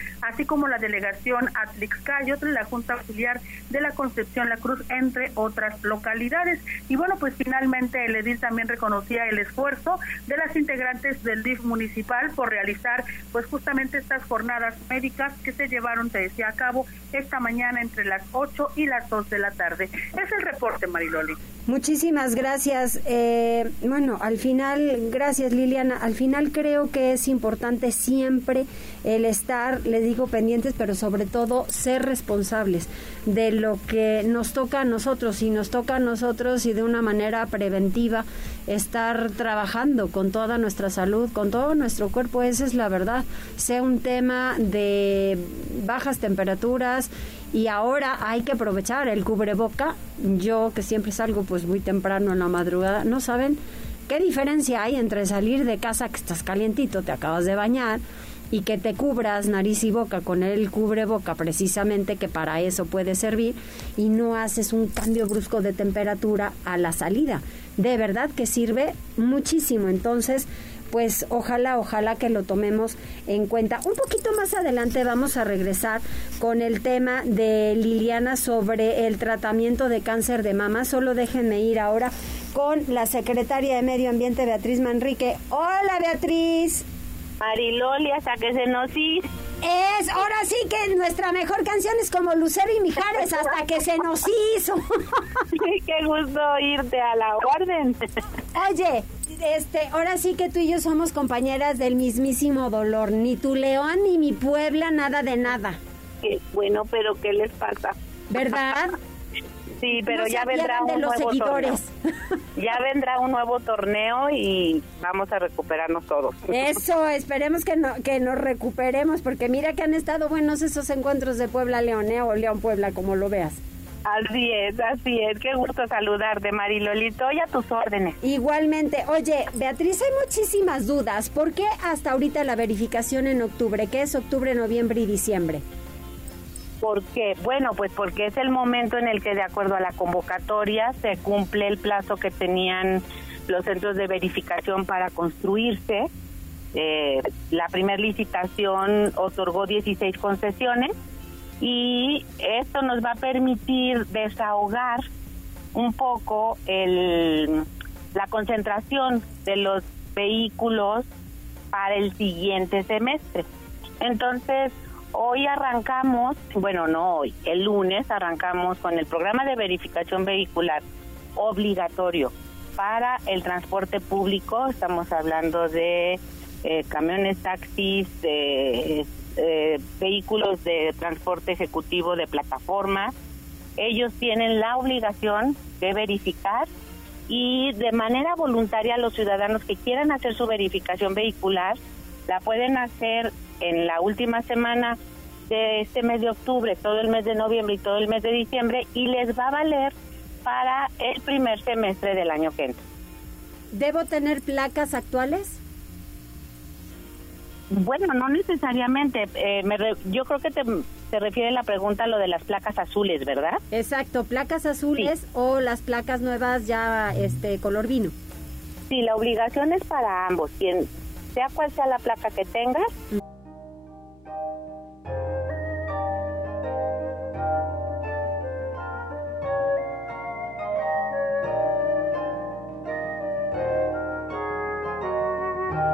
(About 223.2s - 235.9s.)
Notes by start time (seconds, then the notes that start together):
Already playing: C2 G3 D#4 G4 A#4 C5 D#5 G5
223.45 D#4
223.86 G4
224.25 D#4 G4 C5 D#5 G5
224.67 G3
225.05 F1 F2 G#4 C5 D5 F5 G#5
225.27 D#4
225.48 D4 D#5
225.70 D#4
225.88 C4 D5 G5 A#5 D6
226.08 G#3
226.27 D#4
226.43 G#3 C5 F5 C6
226.48 G#5
226.63 C4 A#4 C5 D#5 G5 A#5
226.82 G#3
227.00 D#4
227.17 G#3
227.33 F1 F2 G4 A#4 C5 D#5 G5
227.53 D4
227.69 C4 D5
227.87 D4
228.01 C4 A4 F5 A5
228.06 D5
228.22 A#3
228.40 D4 C5
228.59 A#3
228.72 C4 C5 C6
228.77 A#4 F5 A5
228.93 A#3
229.10 D4 D5
229.27 A#3
229.41 A#1 C#5 G5 C#6
229.46 A#5
229.60 C#4
229.76 C4 F5
229.92 C#4
230.08 A#3 F5 A#5 C#6 F6
230.26 G#3
230.43 C#4
230.56 G#3 D#5 D#6
230.61 G#5 C6
230.73 A#3 C#5 C#6
230.78 D#5 G5 A#5
230.93 G#3
231.10 C#4 C#5
231.28 G#3
231.42 A#1 A#4 D5 D#5 A#5
231.47 G5
231.62 D#4
231.80 D4
231.97 D#4
232.12 C4 C5 F5 C6
232.18 G#5
232.32 G3
232.51 D#4
232.69 G3
232.84 C4 F4 A#4 D#5 F5
232.89 D5
233.04 G3
233.20 D#4 D5
233.37 G3
233.52 D#1 D#2 F#4 C5 F#5
233.56 C5 D#5
233.73 C#4
233.92 C4 A#4
234.12 C#4
234.29 A#3 G#4 C#5 F#5 C#6
234.33 A#5
234.49 F#3
234.66 C#4
234.82 F#3 C5 F5 C6
234.88 G#5
235.00 A#3 F#4 A#4 D#5 A#5
235.05 F#5
235.20 F#3
235.37 C#4
235.54 F#3
235.69 D#1 D#2 G4 A#4 G5
235.74 C5 D#5
235.90 C4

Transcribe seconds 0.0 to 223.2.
así como la delegación Atlixcayotl, la Junta Auxiliar de la Concepción La Cruz entre otras localidades. Y bueno, pues finalmente el edil también reconocía el esfuerzo de las integrantes del DIF municipal por realizar pues justamente estas jornadas médicas que se llevaron, te decía, a cabo esta mañana entre las 8 y las 2 de la tarde. Es el reporte, Mariloli. Muchísimas gracias. Eh, bueno, al final, gracias Liliana. Al final creo que es importante siempre el estar, les digo, pendientes, pero sobre todo ser responsables de lo que nos toca a nosotros y nos toca a nosotros y de una manera preventiva estar trabajando con toda nuestra salud, con todo nuestro cuerpo. Esa es la verdad. Sea un tema de bajas temperaturas y ahora hay que aprovechar el cubreboca. Yo que siempre salgo pues muy temprano en la madrugada, no saben qué diferencia hay entre salir de casa que estás calientito, te acabas de bañar y que te cubras nariz y boca con el cubreboca precisamente que para eso puede servir y no haces un cambio brusco de temperatura a la salida. De verdad que sirve muchísimo. Entonces, pues ojalá, ojalá que lo tomemos en cuenta. Un poquito más adelante vamos a regresar con el tema de Liliana sobre el tratamiento de cáncer de mama. Solo déjenme ir ahora con la secretaria de Medio Ambiente, Beatriz Manrique. Hola, Beatriz. Mariloli, hasta que se nos hizo. Es, ahora sí que nuestra mejor canción es como Lucero y Mijares, hasta que se nos hizo. Qué gusto irte a la orden. Oye, este, ahora sí que tú y yo somos compañeras del mismísimo dolor. Ni tu León ni mi Puebla, nada de nada. bueno, pero ¿qué les pasa? ¿Verdad? Sí, pero ya vendrá un nuevo seguidores. torneo. Ya vendrá un nuevo torneo y vamos a recuperarnos todos. Eso, esperemos que no, que nos recuperemos, porque mira que han estado buenos esos encuentros de Puebla León, ¿eh? o León Puebla, como lo veas. Así es, así es. Qué gusto saludarte, Marilolito, y a tus órdenes. Igualmente. Oye, Beatriz, hay muchísimas dudas. ¿Por qué hasta ahorita la verificación en octubre? ¿Qué es octubre, noviembre y diciembre? ¿Por qué? Bueno, pues porque es el momento en el que, de acuerdo a la convocatoria, se cumple el plazo que tenían los centros de verificación para construirse. Eh, la primera licitación otorgó 16 concesiones y esto nos va a permitir desahogar un poco el, la concentración de los vehículos para el siguiente semestre. Entonces, Hoy arrancamos, bueno, no hoy, el lunes arrancamos con el programa de verificación vehicular obligatorio para el transporte público. Estamos hablando de eh, camiones, taxis, de eh, vehículos de transporte ejecutivo de plataforma. Ellos tienen la obligación de verificar y de manera voluntaria los ciudadanos que quieran hacer su verificación vehicular la pueden hacer en la última semana de este mes de octubre, todo el mes de noviembre y todo el mes de diciembre y les va a valer para el primer semestre del año que entra. ¿Debo tener placas actuales? Bueno, no necesariamente. Eh, yo creo que te, te refiere la pregunta a lo de las placas azules, ¿verdad? Exacto, placas azules o las placas nuevas ya este color vino. Sí, la obligación es para ambos. Quien, sea cual sea la placa que tengas,